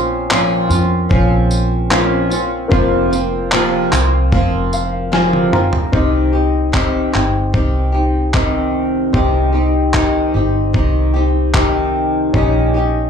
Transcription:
Already playing: fingered electric bass A#1, upright piano A#3 C#4 F4 C5, nylon-string guitar C4 C#4 F4
0.30 nylon-string guitar A#2 F3 C4 C#4 F4, clap
0.69 fingered electric bass F2, nylon-string guitar C4 C#4 F4, tambourine
1.09 fingered electric bass A#1, nylon-string guitar F3 C4 C#4 F4, kick
1.51 tambourine
1.90 nylon-string guitar A#2 F3 C4 C#4 F4, upright piano A#3 C4 F4 C5, clap
1.96 upright piano C#4
2.30 nylon-string guitar C4 C#4 F4, tambourine
2.68 fingered electric bass F1, nylon-string guitar F2 C3 F3 A#3 C4, upright piano A#3 C4 F4, kick
2.72 nylon-string guitar F4, upright piano C5
3.11 nylon-string guitar F3 A#3 C4 F4, tambourine
3.51 nylon-string guitar F2 C3 F3 A#3 C4 F4, clap
3.91 fingered electric bass C2, nylon-string guitar F3 A#3 C4 F4, clap, tambourine
4.32 fingered electric bass F1, nylon-string guitar F3 A#3 C4 F4, kick
4.73 upright piano F5, tambourine
5.12 nylon-string guitar F2 C3 F3 A#3 C4 F4, upright piano G#5, snare
5.33 high tom
5.53 nylon-string guitar F3 A#3 C4 F4, upright piano A#5, mid tom
5.73 floor tom
5.92 fingered electric bass C2, nylon-string guitar C3 D#3 C4 D#4 G4, upright piano C4 G4 D#5, kick
6.33 nylon-string guitar C4 D#4 G4
6.72 nylon-string guitar C3 D#3 C4 D#4 G4, kick, clap
7.12 fingered electric bass G1, nylon-string guitar C4 D#4 G4, clap
7.53 fingered electric bass C2, nylon-string guitar D#3 C4 D#4 G4, kick
7.92 nylon-string guitar C4 D#4 G4
8.33 nylon-string guitar C3 D#3 C4 D#4 G4, kick, clap
9.13 fingered electric bass C2, nylon-string guitar C3 D#3 C4 D#4 G4, upright piano C4 G4, kick
9.17 upright piano D#5
9.52 nylon-string guitar C4 D#4 G4
9.94 nylon-string guitar C3 D#3 C4 D#4 G4, kick, clap
10.34 fingered electric bass G1, nylon-string guitar C4 D#4 G4
10.73 fingered electric bass C2, nylon-string guitar D#3 C4 D#4 G4, kick
11.14 nylon-string guitar C4 D#4 G4
11.54 nylon-string guitar C3 D#3 C4 D#4 G4, kick, clap
12.33 fingered electric bass A#1, nylon-string guitar A#2 D#3 C#4 D#4 G4, upright piano C#4 G4 D#5, kick
12.74 nylon-string guitar C#4 D#4 G4

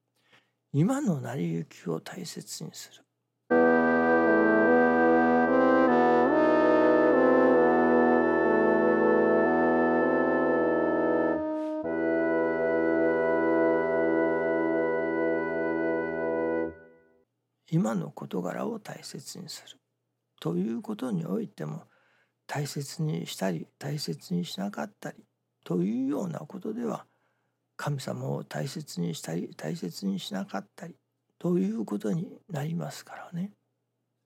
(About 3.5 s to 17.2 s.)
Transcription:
Already playing: bassoon E2, french horn B3, clarinet E4, oboe G4, flute B4
4.27 french horn A3
4.67 french horn B3
5.47 french horn C4
5.87 bassoon E2, french horn B3, clarinet F#4, oboe A4, flute B4
6.30 french horn D#4
7.13 french horn C4
7.55 french horn B3
8.38 french horn B3
8.46 french horn A3
9.46 french horn B3
10.01 french horn C4
10.60 french horn D#4
11.84 bassoon E2, french horn E4, clarinet G4, oboe B4, flute B4

